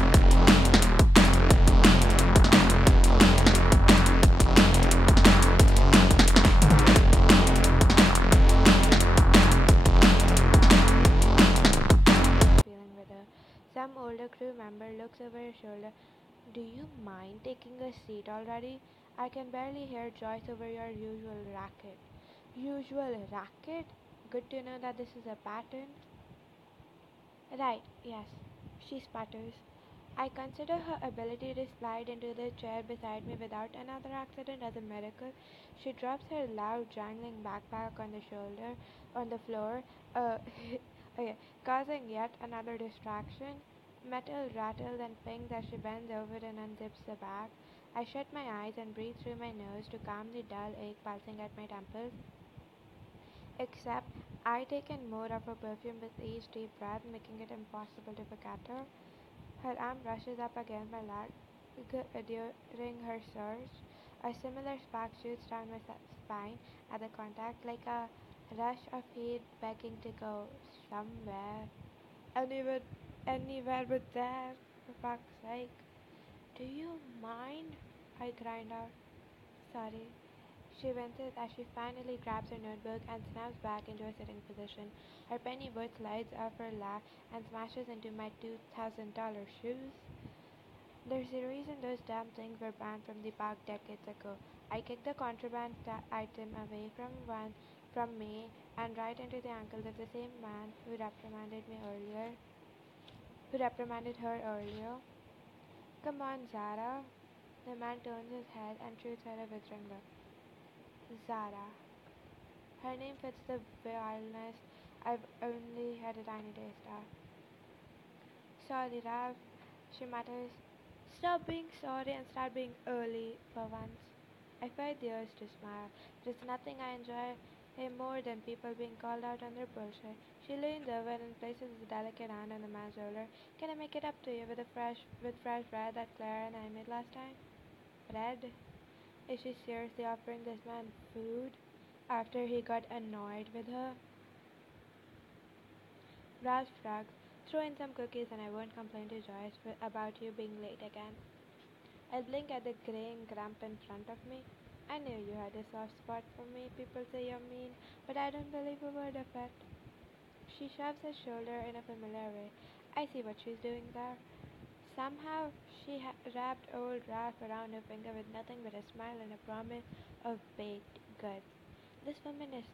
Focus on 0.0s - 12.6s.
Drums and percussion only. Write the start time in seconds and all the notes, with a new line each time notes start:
0.14 kick, closed hi-hat
0.31 closed hi-hat
0.48 snare, closed hi-hat
0.65 closed hi-hat
0.74 snare, closed hi-hat
0.82 closed hi-hat
0.99 kick, closed hi-hat
1.16 snare, closed hi-hat
1.25 closed hi-hat
1.33 closed hi-hat
1.50 kick, closed hi-hat
1.68 kick, closed hi-hat
1.85 snare, closed hi-hat
2.02 closed hi-hat
2.10 closed hi-hat
2.19 closed hi-hat
2.36 kick, closed hi-hat
2.44 snare
2.53 snare, closed hi-hat
2.70 closed hi-hat
2.87 kick, closed hi-hat
3.04 closed hi-hat
3.21 snare, closed hi-hat
3.38 closed hi-hat
3.46 snare, closed hi-hat
3.55 closed hi-hat
3.72 kick, closed hi-hat
3.89 snare, closed hi-hat
3.98 closed hi-hat
4.06 closed hi-hat
4.23 kick, closed hi-hat
4.40 kick, closed hi-hat
4.57 snare, closed hi-hat
4.74 closed hi-hat
4.83 closed hi-hat
4.91 closed hi-hat
5.08 kick, closed hi-hat
5.17 snare
5.25 snare, closed hi-hat
5.42 closed hi-hat
5.60 kick, closed hi-hat
5.68 closed hi-hat
5.77 closed hi-hat
5.94 snare, closed hi-hat
6.11 kick, closed hi-hat
6.19 snare, closed hi-hat
6.28 closed hi-hat
6.36 snare
6.45 kick, snare, closed hi-hat
6.62 closed hi-hat, mid tom
6.70 closed hi-hat, mid tom
6.79 closed hi-hat
6.87 snare, closed hi-hat
6.96 kick, closed hi-hat
7.13 kick, closed hi-hat
7.30 snare, closed hi-hat
7.47 closed hi-hat
7.56 closed hi-hat
7.64 closed hi-hat
7.81 kick, closed hi-hat
7.90 snare
7.98 snare, closed hi-hat
8.15 closed hi-hat
8.32 kick, closed hi-hat
8.49 closed hi-hat
8.66 snare, closed hi-hat
8.83 closed hi-hat
8.92 snare, closed hi-hat
9.00 closed hi-hat
9.17 kick, closed hi-hat
9.35 snare, closed hi-hat
9.43 closed hi-hat
9.52 closed hi-hat
9.69 kick, closed hi-hat
9.86 kick, closed hi-hat
10.03 snare, closed hi-hat
10.20 closed hi-hat
10.28 closed hi-hat
10.37 closed hi-hat
10.54 kick, closed hi-hat
10.62 snare
10.71 snare, closed hi-hat
10.88 closed hi-hat
11.05 kick, closed hi-hat
11.22 closed hi-hat
11.39 snare, closed hi-hat
11.56 closed hi-hat
11.65 snare, closed hi-hat
11.73 closed hi-hat
11.90 kick, closed hi-hat
12.07 snare, closed hi-hat
12.16 closed hi-hat
12.24 closed hi-hat
12.41 kick, closed hi-hat